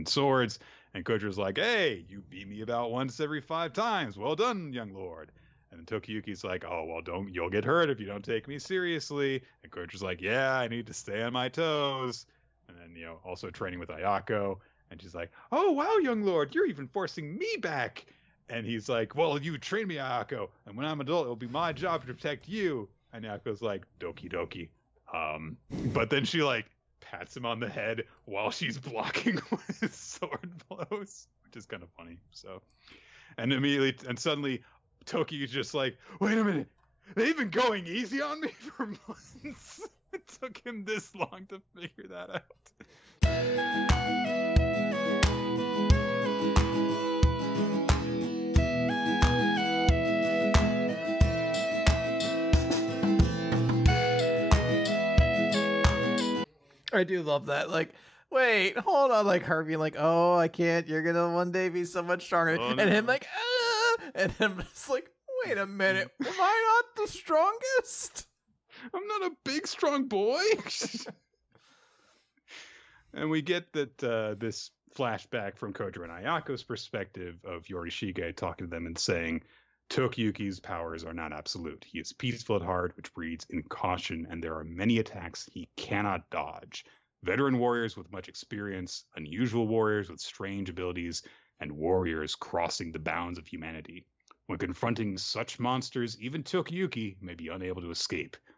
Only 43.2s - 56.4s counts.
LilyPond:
<<
  \new Staff \with { instrumentName = "Soprano saxophone" } { \time 4/4 \key e \major \tempo 4 = 90 e''8 gis''8 fis''8 e''8 e''8 cis''8 b'8 b'8 | cis''8 b'8 b'2 r4 | e''8 gis''4 fis''8 e''4. e''8~ | e''2. r4 |
fis''8 e''8 dis''8 e''8 e''8 cis''4 b'8 | }
  \new Staff \with { instrumentName = "Steel-string acoustic guitar" } { \time 4/4 \key e \major <e, b, e gis b e'>8 <e gis b e'>16 <e gis b e'>16 <e, b, e gis b e'>16 <e gis b e'>16 <e gis b e'>8. <e gis b e'>16 <e gis b e'>16 <e gis b e'>16 <e, b, e gis b e'>8 <e gis b e'>16 <e gis b e'>16 | <e, b, e gis cis' e'>8 <e gis cis' e'>16 <e gis cis' e'>16 <e, b, e gis cis' e'>16 <e gis cis' e'>16 <e gis cis' e'>8. <e gis cis' e'>16 <e gis cis' e'>16 <e gis cis' e'>16 <e, b, e gis cis' e'>8 <e gis b e'>8 | <e, b, e gis b e'>8 <e gis b e'>16 <e gis b e'>16 <e, b, e gis b e'>16 <e gis b e'>16 <e gis b e'>8. <e gis b e'>16 <e gis b e'>16 <e gis b e'>16 <e, b, e gis b e'>8 <e a c' e'>16 <a c' e'>16 | <e a c' e'>8 <e a c' e'>16 <a c' e'>16 <e a c' e'>16 <a c' e'>16 <e a c' e'>8. <a c' e'>16 <e a c' e'>16 <a c' e'>16 <e a c' e'>8 <e a c' e'>16 <a c' e'>16 |
<e, b, e gis b e'>8. <e gis b e'>16 <e, b, e gis b e'>16 <e gis b e'>16 <e gis b e'>8. <e gis b e'>16 <e gis b e'>8 <e, b, e gis b e'>16 <e gis b e'>8 <e gis b e'>16 | }
  \new DrumStaff \with { instrumentName = "Drums" } \drummode { \time 4/4 <cymc bd>4 <hc bd>4 bd4 <hc bd>4 | bd4 <hc bd>4 bd4 <hc bd>4 | bd4 <hc bd>4 bd4 <hc bd>4 | bd8 tamb8 <hc bd>8 tamb8 <bd sn>16 sn8 tommh16 <bd toml>8 tomfh16 tomfh16 |
<cymc bd>8 tamb8 <hc bd>8 tamb8 bd8 tamb8 <hc bd>8 tamb8 | }
>>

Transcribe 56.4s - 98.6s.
I do love that. Like, wait, hold on. Like Harvey, like, oh, I can't. You're gonna one day be so much stronger, Oh, and him like, ah, and him just like, wait a minute, am I not the strongest? I'm not a big, strong boy. and we get that uh, this flashback from Kojiro and Ayako's perspective of Yorishige talking to them and saying, Tokiyuki's powers are not absolute. He is peaceful at heart, which breeds in caution, and there are many attacks he cannot dodge. Veteran warriors with much experience, unusual warriors with strange abilities, and warriors crossing the bounds of humanity. When confronting such monsters, even Tokyuki may be unable to escape.